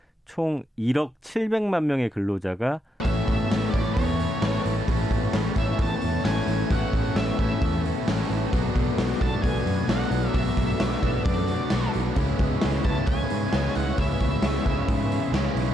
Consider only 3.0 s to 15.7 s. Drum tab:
HH |oooooooo|oooooooo|oooooooo|oooooooo|
SD |--o---o-|--o---o-|--o---o-|--o---o-|
BD |oo-oo---|oo-oo---|oo-oo---|oo-oo---|

HH |oooooooo|oooooooo|oooooooo|
SD |--o---o-|--o---o-|--o---o-|
BD |oo-oo---|oo-oo---|oo-oo---|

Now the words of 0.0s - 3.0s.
총 1억 700만 명의 근로자가